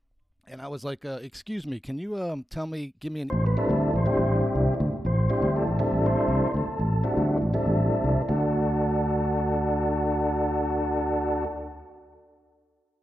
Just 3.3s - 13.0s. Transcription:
Already playing: tonewheel organ C5
3.32 fingered electric bass A1
3.46 tonewheel organ B4
3.57 tonewheel organ G3 C4 D4 E4 A4
3.69 fingered electric bass D2, tonewheel organ A4
3.94 fingered electric bass A1, tonewheel organ C5
4.06 tonewheel organ G3 C4 D4 E4 G4, muted fingered electric bass stroke
4.18 fingered electric bass A1
4.55 fingered electric bass C2
4.68 muted fingered electric bass stroke
4.80 fingered electric bass D2
4.93 muted fingered electric bass stroke
5.05 fingered electric bass A1, tonewheel organ C5
5.30 tonewheel organ G3 C4 D4 E4 G4
5.42 fingered electric bass D2
5.56 tonewheel organ A4
5.67 fingered electric bass A1
5.79 tonewheel organ G3 C4 D4 E4 A4, muted fingered electric bass stroke
5.92 fingered electric bass A1
6.06 tonewheel organ C5
6.28 fingered electric bass C2
6.41 muted fingered electric bass stroke
6.54 fingered electric bass D2, tonewheel organ A4
6.67 muted fingered electric bass stroke
6.79 fingered electric bass A1
7.04 tonewheel organ G3 C4 D4 E4 F#4
7.17 fingered electric bass D2
7.42 fingered electric bass A1
7.54 tonewheel organ G3 C4 D4 E4 A4, muted fingered electric bass stroke
7.66 fingered electric bass A1
8.04 fingered electric bass C2
8.17 muted fingered electric bass stroke
8.29 fingered electric bass D2, tonewheel organ D4 F#4 A4

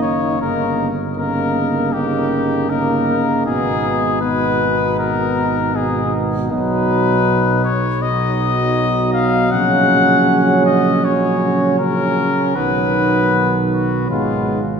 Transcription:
Already playing: tuba F#1, euphonium D#3, french horn A#3, flugelhorn D#4
0.02 trumpet C#5
0.40 tuba G1, euphonium C#3, french horn A#3, flugelhorn D#4, trumpet A#4
1.16 euphonium C#3, french horn A#3, flugelhorn D#4, trumpet A#4
1.93 euphonium C#3, french horn A#3, flugelhorn D#4, trumpet G4
2.70 euphonium C#3, french horn A#3, flugelhorn D#4, trumpet A#4
3.46 tuba G#1, euphonium B2, french horn B3, flugelhorn D#4, trumpet G#4
4.21 euphonium B2, french horn B3, flugelhorn D#4, trumpet B4
4.99 trumpet A#4
5.75 euphonium B2, french horn B3, flugelhorn D#4, trumpet G#4
6.51 tuba B1, euphonium B2, french horn F#3, flugelhorn D#4, trumpet B4
7.64 trumpet C#5
8.01 euphonium B2, french horn F#3, flugelhorn D#4, trumpet D#5
9.13 trumpet F5
9.51 tuba A#1, euphonium C#3, french horn F#3, flugelhorn C#4, trumpet F#5
10.66 trumpet D#5
11.04 euphonium C#3, french horn F#3, flugelhorn C#4, trumpet C#5
11.78 euphonium C#3, french horn F#3, flugelhorn C#4, trumpet A#4
12.56 tuba B1, euphonium D#3, french horn F#3, flugelhorn B3, trumpet B4
13.71 trumpet F#4
14.10 tuba G#1, euphonium D#3, french horn G#3, flugelhorn B3, trumpet F4

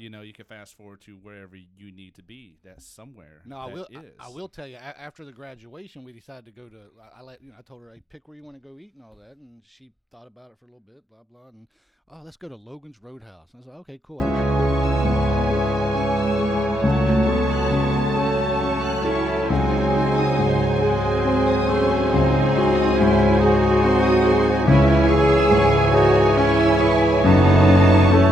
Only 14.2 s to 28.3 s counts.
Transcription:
Already playing: double bass section C#2, grand piano C#2, timpani C#3, french horn section E3 G#4, bassoon E3, cor anglais G#3, cello section C#4, viola section C#5, clarinet C#5, violin section E5 G#5, flute section G#5
14.39 violin section G#5
14.59 grand piano G#4, violin section C#6
14.84 violin section E6
15.04 grand piano G#2, cor anglais G#3, cello section B3, violin section C#6
15.27 violin section G#5
15.50 cor anglais G#3, cello section C#4, grand piano G#4, violin section E5
15.71 violin section G#5
15.95 cor anglais E3, cello section G#3, grand piano C#4, violin section C#6
16.17 violin section E6
16.39 grand piano G#4, violin section C#6
16.62 violin section G#5
16.83 grand piano C#2, double bass section C#2, bassoon F#3, cor anglais F#3, french horn section F#3 A4, cello section A3, violin section F#5 A5, flute section A5
17.05 violin section A5
17.27 cor anglais G#3, cello section B3, grand piano A4, violin section C#6
17.51 violin section F#6
17.71 grand piano C#3, violin section C#6
17.95 violin section A5
18.16 cor anglais A3, cello section C#4, grand piano A4, violin section F#5
18.39 violin section A5
18.60 grand piano C#4, violin section C#6
18.83 violin section F#6
19.05 cor anglais C#4, cello section E4, grand piano A4, violin section C#6
19.28 violin section A5
19.49 double bass section C#2, grand piano C#2, bassoon F#3, french horn section F#3 G#4, cor anglais C4, cello section D#4, viola section C5, violin section F#5 G#5, flute section G#5
19.72 violin section G#5
19.93 grand piano G#4, violin section C6
20.16 violin section D#6
20.38 grand piano G#2, violin section C6
20.61 violin section G#5
20.81 cor anglais G#3, cello section C4, grand piano G#4, clarinet C5, violin section F#5
21.06 violin section G#5
21.25 grand piano C4, violin section C6
21.48 violin section D#6
21.69 cor anglais A3, cello section C#4, grand piano G#4, violin section C6
21.91 violin section G#5
22.12 double bass section C#2, grand piano C#2, cor anglais C4, cello section D#4, violin section F#5
22.35 violin section G#5
22.56 grand piano F#4, violin section C6
22.77 violin section D#6
22.97 grand piano G#2, cor anglais C#4, cello section E4, violin section C6
23.19 violin section G#5
23.40 cor anglais D#4, cello section F#4, grand piano G#4, violin section F#5
23.62 violin section G#5
23.83 grand piano C4, violin section C6
24.03 violin section D#6
24.25 grand piano G#4, violin section C6
24.46 violin section G#5
24.67 double bass section C#2, grand piano C#2, timpani C#3, french horn section E3 G#4, bassoon E3, cor anglais C#4, cello section E4, viola section C#5, clarinet C#5, violin section E5 G#5, flute section G#5
24.88 violin section G#5
25.09 cor anglais E4, cello section G#4, grand piano G#4, violin section C#6
25.31 violin section E6
25.51 grand piano G#2, violin section C#6
25.72 violin section G#5
25.94 cor anglais D#4, cello section F#4, grand piano G#4, violin section E5
26.15 violin section G#5
26.37 grand piano C#4, cor anglais C#4, cello section E4, violin section C#6
26.58 violin section E6
26.79 grand piano G#4, violin section C#6
27.02 violin section G#5
27.23 double bass section F#1, grand piano F#2, cor anglais B3, cello section D#4, french horn section A4, violin section E5 A5, flute section A5
27.45 violin section F#5
27.68 grand piano C#4, violin section A5
27.90 violin section C#6
28.13 cor anglais A3, cello section C#4, grand piano E4 A4, violin section A5

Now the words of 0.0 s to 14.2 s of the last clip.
You know, you can fast forward to wherever you need to be. That's somewhere. No, I will. is. I, I will tell you. After the graduation, we decided to go to. I, I let you know. I told her, "Hey, pick where you want to go eat and all that." And she thought about it for a little bit. Blah blah. And oh, let's go to Logan's Roadhouse. And I was like, "Okay, cool.